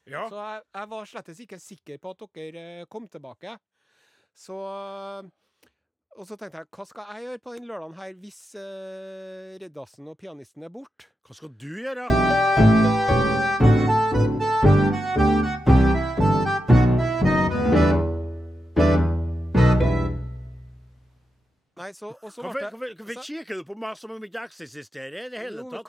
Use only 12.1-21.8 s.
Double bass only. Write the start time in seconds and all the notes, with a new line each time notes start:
Already playing: B1
12.57 A1
13.09 E1
13.61 A1
14.13 A1
14.63 G1
15.16 D2
15.67 C2
16.18 G1
16.69 B1
17.21 F#1
17.46 D2
17.72 E2
18.76 E2
19.55 B1
19.80 E2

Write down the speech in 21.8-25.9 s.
Nei, så, og så ble det- hvorfor, hvorfor så- kikker du på meg som om jeg ikke eksisterer i det hele Jo, men tatt?